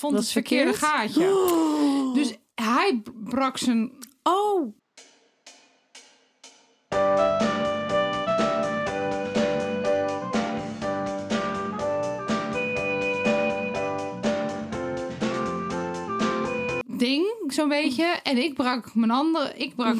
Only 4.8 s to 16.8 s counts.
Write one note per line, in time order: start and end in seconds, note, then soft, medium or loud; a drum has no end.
4.97 closed hi-hat medium
5.46 closed hi-hat medium
5.95 closed hi-hat medium
6.44 closed hi-hat medium
6.92 7.13 G1 medium
6.92 7.61 G2 medium
6.92 7.23 D4 loud
6.92 7.23 G4 medium
6.92 7.23 B4 medium
6.92 7.24 D5 loud
6.92 kick loud
6.92 closed hi-hat medium
7.17 7.45 E5 medium
7.17 closed hi-hat medium
7.29 7.60 G1 medium
7.40 7.71 D4 medium
7.40 7.71 G4 medium
7.40 7.72 B4 medium
7.40 7.72 D5 medium
7.40 7.91 D5 medium
7.40 snare loud
7.40 closed hi-hat medium
7.53 snare soft
7.65 7.86 G1 medium
7.65 kick medium
7.65 closed hi-hat medium
7.88 8.21 B1 medium
7.88 8.20 D4 medium
7.88 8.20 G4 medium
7.88 8.20 B4 medium
7.88 8.21 D5 medium
7.88 kick medium
7.88 closed hi-hat medium
7.92 8.25 D5 loud
8.13 kick medium
8.13 closed hi-hat medium
8.26 8.37 B1 medium
8.26 8.65 E5 medium
8.26 snare soft
8.38 8.48 D2 medium
8.38 8.69 D4 medium
8.38 8.69 G4 medium
8.38 8.69 B4 medium
8.38 8.70 D5 medium
8.38 snare loud
8.38 closed hi-hat medium
8.63 8.73 A1 medium
8.63 8.89 D5 medium
8.63 closed hi-hat medium
8.76 8.85 G#1 medium
8.86 9.08 G1 loud
8.86 9.56 G2 medium
8.86 9.17 D4 medium
8.86 9.17 G4 medium
8.86 9.18 B4 medium
8.86 9.11 B4 medium
8.86 9.18 D5 loud
8.86 kick loud
8.86 closed hi-hat medium
9.11 10.23 B4 medium
9.11 kick medium
9.11 closed hi-hat medium
9.24 9.35 G1 medium
9.24 snare soft
9.35 9.57 D2 medium
9.35 9.66 D4 medium
9.35 9.66 G4 medium
9.35 9.67 B4 medium
9.35 9.67 D5 medium
9.35 snare loud
9.35 closed hi-hat medium
9.49 snare soft
9.60 9.81 G2 medium
9.60 closed hi-hat medium
9.84 10.15 G1 medium
9.84 10.15 D4 medium
9.84 10.15 G4 medium
9.84 10.15 B4 medium
9.84 10.16 D5 medium
9.84 closed hi-hat medium
10.08 closed hi-hat medium
10.22 10.32 B1 medium
10.22 10.32 C5 medium
10.31 10.44 A1 medium
10.31 10.64 D4 medium
10.31 10.64 G4 medium
10.31 10.41 B4 medium
10.31 10.64 B4 medium
10.31 10.64 F5 medium
10.31 snare medium
10.31 closed hi-hat medium
10.40 10.50 A4 medium
10.49 10.58 B4 medium
10.57 10.68 A1 medium
10.57 kick medium
10.57 open hi-hat soft
10.70 10.80 G#1 medium
10.82 11.03 G1 medium
10.82 11.51 G2 medium
10.82 11.13 D4 medium
10.82 11.13 G4 medium
10.82 11.13 B4 medium
10.82 11.14 D5 medium
10.82 kick loud
10.82 closed hi-hat medium
11.06 kick medium
11.06 closed hi-hat medium
11.18 11.31 G1 medium
11.18 closed hi-hat soft
11.30 11.51 D2 medium
11.30 11.61 D4 medium
11.30 11.62 G4 medium
11.30 11.71 G4 medium
11.30 11.62 B4 medium
11.30 11.63 E5 medium
11.30 snare medium
11.30 closed hi-hat medium
11.44 snare soft
11.54 11.75 G2 medium
11.54 kick medium
11.54 closed hi-hat medium
11.72 11.83 G#4 medium
11.78 12.03 G1 medium
11.78 12.10 D4 medium
11.78 12.10 G4 medium
11.78 12.20 A4 medium
11.78 12.10 B4 medium
11.78 12.11 D5 medium
11.78 kick medium
11.78 closed hi-hat medium
12.03 12.24 B1 medium
12.03 closed hi-hat medium
12.18 12.29 G4 medium
12.27 12.39 A1 medium
12.27 12.59 D4 medium
12.27 12.59 G4 medium
12.27 12.52 G4 medium
12.27 12.59 B4 medium
12.27 12.60 E5 medium
12.27 snare medium
12.27 closed hi-hat medium
12.52 12.62 A1 medium
12.52 14.45 B4 loud
12.52 kick medium
12.52 closed hi-hat medium
12.65 12.75 G#1 medium
12.75 12.98 G1 medium
12.75 13.46 G2 medium
12.75 13.07 D4 medium
12.75 13.08 G4 medium
12.75 13.08 B4 medium
12.75 13.08 E5 medium
12.75 kick loud
12.75 closed hi-hat medium
13.01 kick medium
13.01 closed hi-hat medium
13.13 13.24 G1 medium
13.13 closed hi-hat soft
13.24 13.47 D2 medium
13.24 13.56 D4 medium
13.24 13.57 G4 medium
13.24 13.57 B4 medium
13.24 13.57 D5 medium
13.24 snare loud
13.24 closed hi-hat medium
13.39 snare soft
13.50 13.71 G2 medium
13.50 kick medium
13.50 closed hi-hat medium
13.74 14.06 G1 medium
13.74 14.05 D4 medium
13.74 14.06 G4 medium
13.74 14.06 B4 medium
13.74 14.06 E5 medium
13.74 kick medium
13.74 closed hi-hat medium
13.98 closed hi-hat medium
14.12 14.22 B1 medium
14.23 14.35 G1 loud
14.23 14.55 D4 medium
14.23 14.55 G4 medium
14.23 14.55 B4 medium
14.23 14.56 D5 medium
14.23 snare medium
14.23 closed hi-hat medium
14.49 14.59 G1 medium
14.49 closed hi-hat medium
14.61 14.71 F#1 medium
14.72 14.94 F1 loud
14.72 15.03 C4 medium
14.72 15.04 F4 medium
14.72 15.04 A4 medium
14.72 15.05 C5 medium
14.72 kick loud
14.72 closed hi-hat medium
14.97 kick medium
14.97 closed hi-hat medium
15.09 15.20 F1 medium
15.09 snare soft
15.20 15.43 C2 medium
15.20 15.52 C4 medium
15.20 15.53 F4 medium
15.20 15.73 G4 medium
15.20 15.53 A4 medium
15.20 15.53 C5 medium
15.20 snare medium
15.20 closed hi-hat medium
15.34 closed hi-hat medium
15.46 15.67 F2 medium
15.46 kick medium
15.46 closed hi-hat medium
15.70 16.02 F2 medium
15.70 16.01 C4 medium
15.70 16.02 F4 medium
15.70 16.02 A4 medium
15.70 16.09 A4 medium
15.70 16.02 C5 medium
15.70 kick medium
15.70 closed hi-hat medium
15.94 closed hi-hat medium
16.08 16.18 A2 medium
16.08 16.20 G4 medium
16.19 16.30 A1 medium
16.19 16.50 C4 medium
16.19 16.51 F4 medium
16.19 16.47 G4 medium
16.19 16.51 A4 medium
16.19 16.51 C5 medium
16.19 snare medium
16.19 closed hi-hat medium
16.44 16.54 G1 medium
16.44 16.81 B4 loud
16.44 kick medium
16.44 closed hi-hat medium
16.56 16.67 F#1 medium
16.68 16.81 F1 loud
16.68 16.81 C4 medium
16.68 16.81 F4 medium
16.68 16.81 A4 medium
16.68 kick loud
16.68 closed hi-hat medium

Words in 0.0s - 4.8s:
vond Dat het verkeerde verkeerd? gaatje. Dus hij brak zijn Oh,